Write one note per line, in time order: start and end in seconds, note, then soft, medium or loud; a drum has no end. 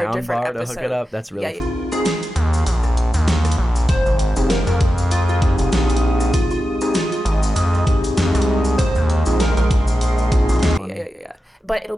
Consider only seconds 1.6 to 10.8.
1.60 1.88 C4 medium
1.60 1.88 D#4 medium
1.60 1.88 F4 medium
1.60 1.88 G#4 loud
1.60 cabasa soft
1.92 2.05 C4 medium
1.92 2.05 D#4 medium
1.92 2.05 F4 medium
1.92 2.00 G#4 medium
1.92 2.05 G#4 loud
1.92 cross-stick soft
1.92 cabasa medium
2.05 2.16 G#4 medium
2.05 snare loud
2.05 closed hi-hat medium
2.05 cabasa medium
2.23 closed hi-hat soft
2.23 cabasa soft
2.36 2.64 D#2 loud
2.36 closed hi-hat medium
2.53 cabasa medium
2.66 3.12 A#1 medium
2.66 closed hi-hat medium
2.66 cabasa medium
2.83 cross-stick soft
2.83 cabasa soft
2.97 closed hi-hat medium
3.14 3.56 D#2 medium
3.14 closed hi-hat soft
3.14 cabasa medium
3.28 snare loud
3.28 closed hi-hat medium
3.28 cabasa medium
3.45 cross-stick medium
3.45 closed hi-hat medium
3.45 cabasa soft
3.52 closed hi-hat medium
3.58 3.87 A#1 loud
3.76 cabasa medium
3.88 4.03 F1 loud
3.88 10.78 G#3 medium
3.88 4.13 C5 medium
3.88 6.31 F5 medium
3.88 8.75 D#6 loud
3.88 kick loud
3.88 closed hi-hat medium
3.88 cabasa medium
4.06 4.34 G#1 loud
4.06 cabasa soft
4.19 closed hi-hat medium
4.36 4.65 F1 loud
4.36 4.50 C4 medium
4.36 4.50 D#4 medium
4.36 4.50 G4 medium
4.36 4.50 G#4 loud
4.36 cabasa medium
4.50 4.61 A#4 medium
4.50 snare loud
4.50 closed hi-hat medium
4.50 cabasa medium
4.67 5.56 F2 loud
4.67 4.76 A#4 medium
4.67 closed hi-hat soft
4.67 cabasa soft
4.81 kick loud
4.81 closed hi-hat medium
4.98 cabasa medium
5.11 5.23 F4 medium
5.11 closed hi-hat medium
5.11 cabasa medium
5.29 5.37 F4 medium
5.29 cabasa soft
5.42 6.78 C4 medium
5.42 6.78 D#4 medium
5.42 6.78 G4 medium
5.42 6.78 G#4 medium
5.42 kick loud
5.42 closed hi-hat medium
5.58 5.70 F1 loud
5.58 closed hi-hat soft
5.58 cabasa medium
5.72 6.32 A#1 medium
5.72 snare loud
5.72 closed hi-hat medium
5.72 cabasa medium
5.89 closed hi-hat medium
5.89 cabasa soft
5.97 closed hi-hat medium
6.20 cross-stick soft
6.20 cabasa medium
6.33 6.45 F4 medium
6.33 10.78 D#5 medium
6.33 kick loud
6.33 closed hi-hat medium
6.33 cabasa medium
6.51 6.60 F4 medium
6.51 cabasa soft
6.81 6.95 C4 medium
6.81 6.95 D#4 medium
6.81 6.95 G4 medium
6.81 6.95 G#4 medium
6.81 cross-stick soft
6.81 cabasa loud
6.94 7.06 F4 medium
6.94 snare loud
6.94 closed hi-hat medium
6.94 cabasa medium
7.12 7.21 F4 medium
7.12 closed hi-hat soft
7.12 cabasa soft
7.25 7.54 G#1 loud
7.25 closed hi-hat medium
7.43 cabasa medium
7.56 7.85 F2 medium
7.56 closed hi-hat medium
7.56 cabasa medium
7.73 cross-stick soft
7.73 cabasa soft
7.87 8.77 C4 medium
7.87 8.77 D#4 medium
7.87 8.77 G4 medium
7.87 8.77 G#4 medium
7.87 kick loud
7.87 closed hi-hat medium
8.04 closed hi-hat soft
8.04 cabasa medium
8.17 8.32 F2 medium
8.17 snare loud
8.17 closed hi-hat medium
8.17 cabasa medium
8.35 8.77 C2 loud
8.35 cross-stick medium
8.35 closed hi-hat medium
8.35 cabasa soft
8.42 closed hi-hat medium
8.65 cabasa medium
8.78 8.93 A#1 loud
8.78 9.03 C5 loud
8.78 10.78 C6 medium
8.78 kick loud
8.78 closed hi-hat medium
8.78 cabasa medium
8.95 9.24 D#2 loud
8.95 cabasa soft
9.10 closed hi-hat medium
9.26 9.55 A#1 medium
9.26 9.40 C4 medium
9.26 9.40 D#4 medium
9.26 9.40 F4 medium
9.26 9.40 G#4 medium
9.26 cabasa medium
9.40 9.51 A#4 medium
9.40 snare loud
9.40 closed hi-hat medium
9.40 cabasa medium
9.57 10.46 A#1 loud
9.57 9.66 A#4 medium
9.57 closed hi-hat soft
9.57 cabasa soft
9.71 kick loud
9.71 closed hi-hat medium
9.87 cabasa medium
10.01 closed hi-hat medium
10.01 cabasa medium
10.18 cabasa soft
10.32 10.78 C4 medium
10.32 10.78 D#4 medium
10.32 10.78 F4 medium
10.32 10.78 G#4 loud
10.32 kick loud
10.32 closed hi-hat medium
10.49 10.60 A#1 medium
10.49 closed hi-hat soft
10.49 cabasa medium
10.53 closed hi-hat soft
10.56 closed hi-hat soft
10.59 snare loud
10.59 closed hi-hat soft
10.59 cabasa medium
10.63 10.78 D#2 loud
10.63 closed hi-hat medium
10.71 closed hi-hat soft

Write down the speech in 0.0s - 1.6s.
a sound different bar to hook episode. it up. That's really yeah, yeah,